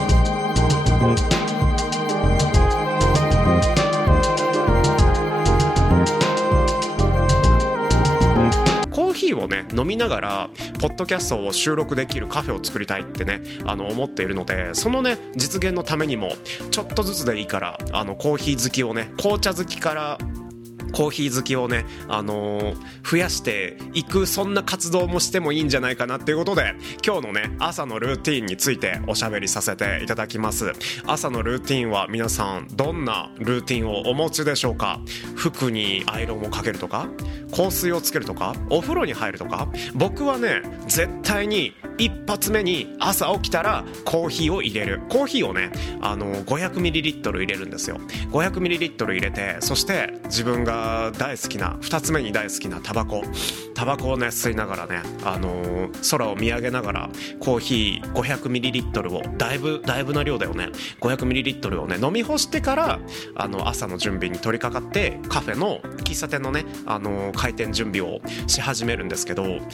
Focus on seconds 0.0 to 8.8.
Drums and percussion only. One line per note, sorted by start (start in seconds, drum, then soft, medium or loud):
0.09 kick loud
0.09 closed hi-hat soft
0.09 shaker soft
0.25 shaker soft
0.56 closed hi-hat soft
0.56 shaker medium
0.70 closed hi-hat soft
0.70 high conga medium
0.70 shaker medium
0.86 closed hi-hat soft
0.86 low conga medium
0.86 shaker soft
1.00 low conga medium
1.17 kick medium
1.17 closed hi-hat soft
1.17 shaker medium
1.31 snare medium
1.31 closed hi-hat medium
1.31 shaker medium
1.48 closed hi-hat soft
1.48 shaker soft
1.62 kick loud
1.62 high conga medium
1.78 closed hi-hat soft
1.78 shaker medium
1.92 closed hi-hat soft
1.92 shaker soft
2.09 closed hi-hat soft
2.09 shaker soft
2.39 closed hi-hat soft
2.39 high conga medium
2.39 shaker medium
2.54 kick loud
2.54 closed hi-hat soft
2.54 shaker medium
2.71 shaker soft
3.01 closed hi-hat soft
3.01 shaker medium
3.14 closed hi-hat medium
3.14 high conga medium
3.14 shaker medium
3.31 closed hi-hat soft
3.31 low conga medium
3.31 shaker soft
3.45 low conga medium
3.62 kick medium
3.62 closed hi-hat soft
3.62 shaker medium
3.77 snare medium
3.77 closed hi-hat soft
3.77 shaker medium
3.93 closed hi-hat soft
3.93 shaker soft
4.07 kick medium
4.07 high conga medium
4.23 closed hi-hat soft
4.23 shaker medium
4.37 closed hi-hat soft
4.37 shaker soft
4.53 closed hi-hat soft
4.53 shaker soft
4.67 low conga medium
4.84 closed hi-hat soft
4.84 high conga medium
4.84 shaker medium
4.98 kick loud
4.98 closed hi-hat medium
4.98 shaker soft
5.15 shaker soft
5.45 closed hi-hat soft
5.45 shaker medium
5.60 closed hi-hat medium
5.60 high conga medium
5.60 shaker soft
5.76 closed hi-hat soft
5.76 low conga medium
5.76 shaker soft
5.91 low conga medium
6.06 closed hi-hat soft
6.06 shaker medium
6.21 snare medium
6.21 closed hi-hat medium
6.21 shaker soft
6.37 closed hi-hat soft
6.37 shaker soft
6.52 kick loud
6.52 high conga medium
6.68 closed hi-hat soft
6.68 shaker medium
6.82 closed hi-hat medium
6.82 shaker medium
6.99 closed hi-hat soft
6.99 shaker soft
7.29 closed hi-hat soft
7.29 high conga medium
7.29 shaker medium
7.43 kick loud
7.43 closed hi-hat soft
7.43 shaker soft
7.60 shaker soft
7.91 closed hi-hat soft
7.91 shaker medium
8.05 closed hi-hat medium
8.05 high conga medium
8.05 shaker soft
8.21 closed hi-hat soft
8.21 low conga medium
8.21 shaker soft
8.36 low conga medium
8.52 kick medium
8.52 closed hi-hat soft
8.52 shaker medium
8.66 snare medium
8.66 closed hi-hat medium
8.66 shaker medium